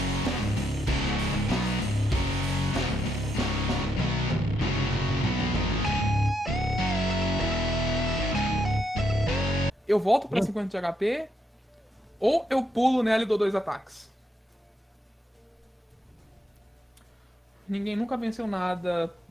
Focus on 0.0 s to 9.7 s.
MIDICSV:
0, 0, Header, 1, 5, 480
1, 0, Start_track
1, 0, Key_signature, 4, "minor"
1, 0, Tempo, 623053
1, 669, Time_signature, 4, 2, 24, 8
1, 4510, Key_signature, 4, "minor"
1, 7474, End_track
2, 0, Start_track
2, 0, Title_t, "Lead electric guitar"
2, 0, Program_c, 0, 29
2, 4506, Note_on_c, 0, 80, 121
2, 4980, Note_off_c, 0, 80, 0
2, 4983, Note_on_c, 0, 78, 108
2, 5368, Note_off_c, 0, 78, 0
2, 5368, Note_on_c, 0, 76, 108
2, 5469, Note_off_c, 0, 76, 0
2, 5469, Note_on_c, 0, 76, 101
2, 5693, Note_off_c, 0, 76, 0
2, 5704, Note_on_c, 0, 76, 98
2, 6396, Note_off_c, 0, 76, 0
2, 6434, Note_on_c, 0, 80, 124
2, 6662, Note_off_c, 0, 80, 0
2, 6665, Note_on_c, 0, 78, 86
2, 6914, Note_off_c, 0, 78, 0
2, 6921, Note_on_c, 0, 76, 107
2, 7148, Note_off_c, 0, 76, 0
2, 7151, Note_on_c, 0, 73, 89
2, 7474, Note_off_c, 0, 73, 0
2, 7474, End_track
3, 0, Start_track
3, 0, Title_t, "Distorted electric guitar"
3, 0, Program_c, 1, 30
3, 0, Note_on_c, 1, 42, 115
3, 0, Note_on_c, 1, 49, 99
3, 0, Note_on_c, 1, 54, 118
3, 181, Note_off_c, 1, 42, 0
3, 183, Note_off_c, 1, 49, 0
3, 184, Note_off_c, 1, 54, 0
3, 186, Note_on_c, 1, 40, 95
3, 190, Note_on_c, 1, 47, 123
3, 301, Note_off_c, 1, 40, 0
3, 302, Note_off_c, 1, 47, 0
3, 311, Note_on_c, 1, 37, 68
3, 314, Note_on_c, 1, 44, 75
3, 424, Note_off_c, 1, 37, 0
3, 430, Note_off_c, 1, 44, 0
3, 433, Note_on_c, 1, 37, 66
3, 439, Note_on_c, 1, 44, 80
3, 623, Note_off_c, 1, 37, 0
3, 626, Note_off_c, 1, 44, 0
3, 675, Note_on_c, 1, 37, 89
3, 677, Note_on_c, 1, 44, 86
3, 679, Note_on_c, 1, 49, 104
3, 1025, Note_off_c, 1, 37, 0
3, 1026, Note_off_c, 1, 44, 0
3, 1027, Note_off_c, 1, 49, 0
3, 1035, Note_on_c, 1, 37, 74
3, 1038, Note_on_c, 1, 44, 69
3, 1141, Note_off_c, 1, 37, 0
3, 1144, Note_on_c, 1, 47, 98
3, 1146, Note_off_c, 1, 44, 0
3, 1149, Note_on_c, 1, 54, 105
3, 1152, Note_on_c, 1, 59, 99
3, 1379, Note_off_c, 1, 47, 0
3, 1382, Note_off_c, 1, 54, 0
3, 1383, Note_off_c, 1, 59, 0
3, 1385, Note_on_c, 1, 37, 67
3, 1389, Note_on_c, 1, 44, 65
3, 1579, Note_off_c, 1, 37, 0
3, 1581, Note_off_c, 1, 44, 0
3, 1626, Note_on_c, 1, 42, 101
3, 1631, Note_on_c, 1, 49, 95
3, 1631, Note_on_c, 1, 54, 108
3, 2100, Note_off_c, 1, 42, 0
3, 2100, Note_off_c, 1, 49, 0
3, 2103, Note_off_c, 1, 54, 0
3, 2103, Note_on_c, 1, 40, 93
3, 2104, Note_on_c, 1, 47, 115
3, 2214, Note_off_c, 1, 40, 0
3, 2218, Note_off_c, 1, 47, 0
3, 2218, Note_on_c, 1, 37, 67
3, 2221, Note_on_c, 1, 44, 72
3, 2330, Note_off_c, 1, 37, 0
3, 2333, Note_off_c, 1, 44, 0
3, 2339, Note_on_c, 1, 37, 74
3, 2342, Note_on_c, 1, 44, 71
3, 2536, Note_off_c, 1, 37, 0
3, 2538, Note_off_c, 1, 44, 0
3, 2575, Note_on_c, 1, 37, 98
3, 2579, Note_on_c, 1, 44, 103
3, 2585, Note_on_c, 1, 49, 86
3, 2929, Note_off_c, 1, 37, 0
3, 2935, Note_off_c, 1, 44, 0
3, 2939, Note_on_c, 1, 37, 69
3, 2940, Note_off_c, 1, 49, 0
3, 2944, Note_on_c, 1, 44, 77
3, 3051, Note_off_c, 1, 37, 0
3, 3054, Note_on_c, 1, 47, 93
3, 3055, Note_off_c, 1, 44, 0
3, 3058, Note_on_c, 1, 54, 95
3, 3062, Note_on_c, 1, 59, 94
3, 3295, Note_off_c, 1, 47, 0
3, 3297, Note_off_c, 1, 54, 0
3, 3298, Note_on_c, 1, 37, 65
3, 3299, Note_off_c, 1, 59, 0
3, 3301, Note_on_c, 1, 44, 71
3, 3496, Note_off_c, 1, 37, 0
3, 3497, Note_off_c, 1, 44, 0
3, 3537, Note_on_c, 1, 42, 96
3, 3542, Note_on_c, 1, 49, 110
3, 3544, Note_on_c, 1, 54, 107
3, 4016, Note_off_c, 1, 42, 0
3, 4018, Note_off_c, 1, 54, 0
3, 4019, Note_off_c, 1, 49, 0
3, 4023, Note_on_c, 1, 47, 108
3, 4027, Note_on_c, 1, 54, 108
3, 4029, Note_on_c, 1, 59, 104
3, 4259, Note_off_c, 1, 47, 0
3, 4261, Note_off_c, 1, 54, 0
3, 4262, Note_off_c, 1, 59, 0
3, 4265, Note_on_c, 1, 44, 103
3, 4270, Note_on_c, 1, 51, 88
3, 4272, Note_on_c, 1, 56, 111
3, 4501, Note_off_c, 1, 44, 0
3, 4503, Note_off_c, 1, 51, 0
3, 4504, Note_off_c, 1, 56, 0
3, 4505, Note_on_c, 1, 37, 87
3, 4509, Note_on_c, 1, 44, 102
3, 4618, Note_off_c, 1, 37, 0
3, 4619, Note_off_c, 1, 44, 0
3, 4627, Note_on_c, 1, 37, 68
3, 4629, Note_on_c, 1, 44, 73
3, 4821, Note_off_c, 1, 37, 0
3, 4821, Note_off_c, 1, 44, 0
3, 4987, Note_on_c, 1, 37, 68
3, 4990, Note_on_c, 1, 44, 64
3, 5181, Note_off_c, 1, 37, 0
3, 5182, Note_off_c, 1, 44, 0
3, 5220, Note_on_c, 1, 42, 94
3, 5225, Note_on_c, 1, 49, 99
3, 5227, Note_on_c, 1, 54, 98
3, 5698, Note_off_c, 1, 42, 0
3, 5700, Note_off_c, 1, 49, 0
3, 5701, Note_off_c, 1, 54, 0
3, 5701, Note_on_c, 1, 40, 74
3, 5707, Note_on_c, 1, 47, 82
3, 5709, Note_on_c, 1, 52, 84
3, 6298, Note_off_c, 1, 40, 0
3, 6301, Note_off_c, 1, 47, 0
3, 6302, Note_off_c, 1, 52, 0
3, 6304, Note_on_c, 1, 44, 98
3, 6305, Note_on_c, 1, 51, 107
3, 6412, Note_off_c, 1, 44, 0
3, 6417, Note_on_c, 1, 37, 97
3, 6418, Note_off_c, 1, 51, 0
3, 6421, Note_on_c, 1, 44, 117
3, 6530, Note_off_c, 1, 37, 0
3, 6530, Note_off_c, 1, 44, 0
3, 6539, Note_on_c, 1, 37, 73
3, 6539, Note_on_c, 1, 44, 75
3, 6736, Note_off_c, 1, 37, 0
3, 6736, Note_off_c, 1, 44, 0
3, 6899, Note_on_c, 1, 37, 62
3, 6901, Note_on_c, 1, 44, 71
3, 7096, Note_off_c, 1, 37, 0
3, 7097, Note_off_c, 1, 44, 0
3, 7141, Note_on_c, 1, 42, 94
3, 7144, Note_on_c, 1, 49, 96
3, 7147, Note_on_c, 1, 54, 96
3, 7474, Note_off_c, 1, 42, 0
3, 7474, Note_off_c, 1, 49, 0
3, 7474, Note_off_c, 1, 54, 0
3, 7474, End_track
4, 0, Start_track
4, 0, Title_t, "Fingered electric bass"
4, 0, Program_c, 2, 33
4, 0, Note_on_c, 2, 30, 94
4, 160, Note_off_c, 2, 30, 0
4, 186, Note_on_c, 2, 28, 89
4, 299, Note_off_c, 2, 28, 0
4, 306, Note_on_c, 2, 25, 77
4, 419, Note_off_c, 2, 25, 0
4, 428, Note_on_c, 2, 25, 79
4, 652, Note_off_c, 2, 25, 0
4, 672, Note_on_c, 2, 25, 101
4, 1006, Note_off_c, 2, 25, 0
4, 1022, Note_on_c, 2, 25, 93
4, 1137, Note_off_c, 2, 25, 0
4, 1144, Note_on_c, 2, 35, 101
4, 1370, Note_off_c, 2, 35, 0
4, 1386, Note_on_c, 2, 25, 81
4, 1611, Note_off_c, 2, 25, 0
4, 1633, Note_on_c, 2, 30, 96
4, 2080, Note_off_c, 2, 30, 0
4, 2109, Note_on_c, 2, 28, 91
4, 2221, Note_off_c, 2, 28, 0
4, 2231, Note_on_c, 2, 25, 92
4, 2342, Note_off_c, 2, 25, 0
4, 2351, Note_on_c, 2, 25, 85
4, 2574, Note_off_c, 2, 25, 0
4, 2586, Note_on_c, 2, 25, 85
4, 2923, Note_off_c, 2, 25, 0
4, 2947, Note_on_c, 2, 25, 79
4, 3060, Note_off_c, 2, 25, 0
4, 3065, Note_on_c, 2, 35, 100
4, 3290, Note_off_c, 2, 35, 0
4, 3306, Note_on_c, 2, 25, 70
4, 3531, Note_off_c, 2, 25, 0
4, 3545, Note_on_c, 2, 30, 95
4, 3997, Note_off_c, 2, 30, 0
4, 4030, Note_on_c, 2, 35, 95
4, 4253, Note_off_c, 2, 35, 0
4, 4268, Note_on_c, 2, 32, 105
4, 4492, Note_off_c, 2, 32, 0
4, 4510, Note_on_c, 2, 25, 98
4, 4622, Note_off_c, 2, 25, 0
4, 4634, Note_on_c, 2, 25, 77
4, 4855, Note_off_c, 2, 25, 0
4, 4993, Note_on_c, 2, 25, 101
4, 5215, Note_off_c, 2, 25, 0
4, 5232, Note_on_c, 2, 30, 89
4, 5680, Note_off_c, 2, 30, 0
4, 5705, Note_on_c, 2, 28, 101
4, 6276, Note_off_c, 2, 28, 0
4, 6305, Note_on_c, 2, 32, 104
4, 6416, Note_off_c, 2, 32, 0
4, 6420, Note_on_c, 2, 25, 92
4, 6536, Note_off_c, 2, 25, 0
4, 6550, Note_on_c, 2, 25, 75
4, 6773, Note_off_c, 2, 25, 0
4, 6904, Note_on_c, 2, 25, 100
4, 7129, Note_off_c, 2, 25, 0
4, 7147, Note_on_c, 2, 30, 107
4, 7474, Note_off_c, 2, 30, 0
4, 7474, End_track
5, 0, Start_track
5, 0, Title_t, "Drums"
5, 192, Note_on_c, 9, 46, 79
5, 204, Note_on_c, 9, 38, 113
5, 269, Note_off_c, 9, 46, 0
5, 281, Note_off_c, 9, 38, 0
5, 436, Note_on_c, 9, 46, 70
5, 513, Note_off_c, 9, 46, 0
5, 673, Note_on_c, 9, 36, 96
5, 674, Note_on_c, 9, 49, 104
5, 750, Note_off_c, 9, 36, 0
5, 752, Note_off_c, 9, 49, 0
5, 812, Note_on_c, 9, 38, 34
5, 889, Note_off_c, 9, 38, 0
5, 915, Note_on_c, 9, 46, 60
5, 992, Note_off_c, 9, 46, 0
5, 1156, Note_on_c, 9, 46, 79
5, 1168, Note_on_c, 9, 38, 100
5, 1233, Note_off_c, 9, 46, 0
5, 1245, Note_off_c, 9, 38, 0
5, 1399, Note_on_c, 9, 46, 57
5, 1476, Note_off_c, 9, 46, 0
5, 1632, Note_on_c, 9, 36, 112
5, 1634, Note_on_c, 9, 46, 78
5, 1709, Note_off_c, 9, 36, 0
5, 1711, Note_off_c, 9, 46, 0
5, 1873, Note_on_c, 9, 46, 63
5, 1950, Note_off_c, 9, 46, 0
5, 2115, Note_on_c, 9, 46, 81
5, 2127, Note_on_c, 9, 38, 112
5, 2192, Note_off_c, 9, 46, 0
5, 2204, Note_off_c, 9, 38, 0
5, 2352, Note_on_c, 9, 46, 71
5, 2430, Note_off_c, 9, 46, 0
5, 2607, Note_on_c, 9, 38, 72
5, 2684, Note_off_c, 9, 38, 0
5, 2844, Note_on_c, 9, 38, 77
5, 2921, Note_off_c, 9, 38, 0
5, 3075, Note_on_c, 9, 48, 76
5, 3152, Note_off_c, 9, 48, 0
5, 3314, Note_on_c, 9, 48, 96
5, 3391, Note_off_c, 9, 48, 0
5, 3552, Note_on_c, 9, 47, 90
5, 3629, Note_off_c, 9, 47, 0
5, 3671, Note_on_c, 9, 47, 83
5, 3748, Note_off_c, 9, 47, 0
5, 3795, Note_on_c, 9, 45, 100
5, 3872, Note_off_c, 9, 45, 0
5, 3918, Note_on_c, 9, 45, 80
5, 3995, Note_off_c, 9, 45, 0
5, 4035, Note_on_c, 9, 45, 91
5, 4112, Note_off_c, 9, 45, 0
5, 4160, Note_on_c, 9, 43, 104
5, 4237, Note_off_c, 9, 43, 0
5, 4278, Note_on_c, 9, 43, 113
5, 4355, Note_off_c, 9, 43, 0
5, 4396, Note_on_c, 9, 43, 89
5, 4473, Note_off_c, 9, 43, 0
5, 7474, End_track
0, 0, End_of_file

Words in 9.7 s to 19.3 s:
eu volto pra 50 de HP ou eu pulo nela e dou dois ataques. Ninguém nunca venceu nada